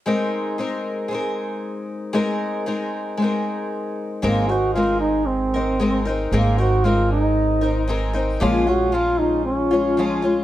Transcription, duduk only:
X:1
M:4/4
L:1/8
Q:1/4=115
K:Abmix
V:1 name="Duduk"
z8 | z8 | B, G F E C3 z | B, G F E3 z2 |
B, G F E D3 z |]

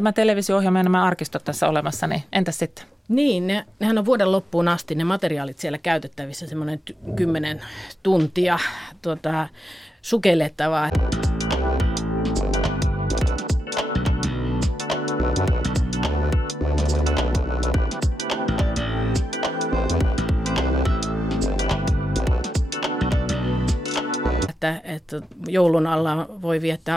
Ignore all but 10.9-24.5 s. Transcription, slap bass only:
X:1
M:4/4
L:1/16
Q:"Swing 16ths" 1/4=106
K:Ador
V:1 name="Slap bass" clef=bass
z A,,,3 z2 A,,,4 z2 G,,,3 z | z4 z B,,,2 B,,,3 z6 | z B,,,3 z12 | z4 z A,,,2 A,,,3 z6 |
z A,,,3 z2 A,,,4 z2 G,,,3 z | z4 z B,,,2 B,,,3 z6 |]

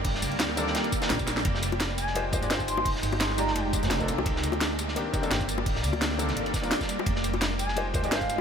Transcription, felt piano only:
X:1
M:4/4
L:1/16
Q:"Swing 16ths" 1/4=171
K:Fdor
V:1 name="Felt piano"
z6 [E,B,CD=A]4 z [E,B,CDF] z4 | z8 [A,EFGc]2 [A,EFGc] [A,EFGd] [A,EFGc]2 z2 | z6 [A,EFGd]4 [A,EFGd]3 [B,CDE=A]3- | [B,CDE=A]8 [E,B,CDG]2 [E,B,CDG] [E,B,CDA] [E,B,CDG]2 z2 |
z6 [E,B,CD=A]4 z [E,B,CDF] z4 | z8 [A,EFGc]2 [A,EFGc] [A,EFGd] [A,EFGc]2 z2 |]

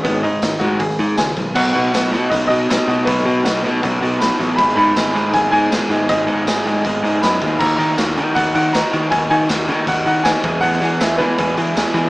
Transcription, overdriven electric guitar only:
X:1
M:4/4
L:1/8
Q:1/4=159
K:B
V:1 name="Overdriven electric guitar"
[G,,D,G,] [G,,D,] [G,,D,] [G,,D,G,] [G,,D,] [G,,D,] [G,,D,] [G,,D,] | [B,,F,B,DF] [B,,F,B,DF] [B,,F,B,DF] [B,,F,B,DF] [B,,F,B,DF] [B,,F,B,DF] [B,,F,B,DF] [B,,F,B,DF] | [B,,F,B,DF] [B,,F,B,DF] [B,,F,B,DF] [B,,F,B,DF] [B,,F,B,DF] [B,,F,B,DF] [B,,F,B,DF] [B,,F,B,DF] | [G,,D,G,B,DG] [G,,D,G,B,DG] [G,,D,G,B,DG] [G,,D,G,B,DG] [G,,D,G,B,DG] [G,,D,G,B,DG] [G,,D,G,B,DG] [G,,D,G,B,DG] |
[G,,D,G,B,DG] [G,,D,G,B,DG] [G,,D,G,B,DG] [G,,D,G,B,DG] [G,,D,G,B,DG] [G,,D,G,B,DG] [G,,D,G,B,DG] [G,,D,G,B,DG] | [D,A,DF] [D,A,DF] [D,A,DF] [D,A,DF] [D,A,DF] [D,A,DF] [D,A,DF] [D,A,DF] | [D,A,DF] [D,A,DF] [D,A,DF] [D,A,DF] [D,A,DF] [D,A,DF] [D,A,DF] [E,,B,,E,G,B,G] | [E,,B,,E,G,B,G] [E,,B,,E,G,B,G] [E,,B,,E,G,B,G] [E,,B,,E,G,B,G] [E,,B,,E,G,B,G] [E,,B,,E,G,B,G] [E,,B,,E,G,B,G] [E,,B,,E,G,B,G] |]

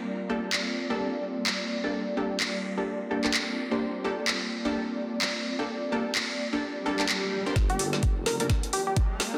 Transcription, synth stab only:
X:1
M:4/4
L:1/16
Q:"Swing 16ths" 1/4=128
K:Gm
V:1 name="Synth stab"
z2 [B,DGA] z4 [B,DGA]8 [B,DGA] | z2 [B,DGA] z4 [B,DGA] z2 [B,DGA] [B,DGA] z3 [B,DGc]- | [B,DGc]2 [B,DGA] z4 [B,DGA]8 [B,DGA] | z2 [B,DGA] z4 [B,DGA] z2 [B,DGA] [B,DGA] z3 [B,DGc]- |
[B,DGc]2 [B,DGA] z4 [B,DGA]8 [B,DGA] |]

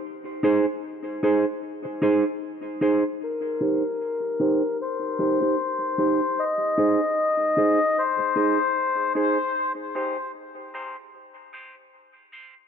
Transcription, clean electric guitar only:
X:1
M:4/4
L:1/16
Q:"Swing 16ths" 1/4=76
K:Cm
V:1 name="Clean electric guitar"
z2 [EAc] z3 [EAc] z3 [EAc] z3 [EAc] z | z2 [EGc] z3 [EGc] z3 [EGc] [EGc] z2 [EGc] z | z2 [EAc] z3 [EAc] z3 [EAc] z3 [EAc] z | z2 [EGc] z3 [EGc] z3 [EGc] z3 [EGc] z |]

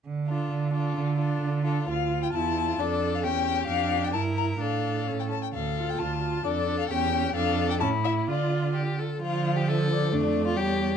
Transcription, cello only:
X:1
M:2/4
L:1/8
Q:1/4=132
K:Dm
V:1 name="Cello" clef=bass
D,2 D,2 | D,2 D,2 | D,,2 E,,2 | F,,2 E,,2 |
F,,2 G,,2 | A,,3 z | D,,2 D,,2 | F,,2 E,,2 |
F,,2 A,,2 | D,3 z | D,4 | F,,2 E,,2 |]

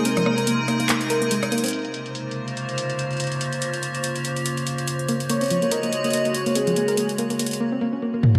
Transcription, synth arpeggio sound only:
X:1
M:4/4
L:1/16
Q:"Swing 16ths" 1/4=143
K:Bbm
V:1 name="Synth arpeggio sound"
C F, B, B B, z B, B, B, z B B, A, z B, C | z16 | z16 | B, z B, C F, B, B B, z B, B, B, z B, C F, |
B, B B, z B, B, B, z B, C B, D B, B, B, z |]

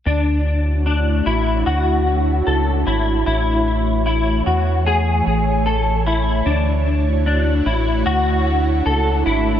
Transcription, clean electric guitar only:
X:1
M:4/4
L:1/8
Q:1/4=75
K:Dlyd
V:1 name="Clean electric guitar"
D2 D E F2 A E | E2 E F G2 A E | D2 D E F2 A E |]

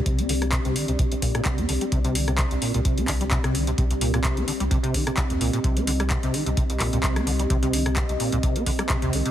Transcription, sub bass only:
X:1
M:4/4
L:1/16
Q:"Swing 16ths" 1/4=129
K:Cm
V:1 name="Sub bass" clef=bass
C,,4- C,, C,, z C,, z4 z E,, C,, z | C,,4- C,, C,, z C,, z C,,4 C,,3 | C,,4- C,, C,, z C,, z4 z E,, C,, z | C,,4- C,, C,, z C,, z C,, z C,,4- C,, |
C,,4- C,, C,, z C,, z4 z E,, C,, z |]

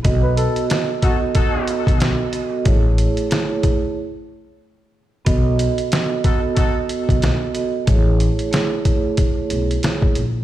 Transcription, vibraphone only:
X:1
M:4/4
L:1/8
Q:"Swing 16ths" 1/4=92
K:Alyd
V:1 name="Vibraphone"
[B,FAd]3 [B,FAd]4 [B,FAd] | [A,EGc]2 [A,EGc]2 z4 | [B,FAd]3 [B,FAd]4 [B,FAd] | [A,EGc]2 [A,EGc]4- [A,EGc] z |]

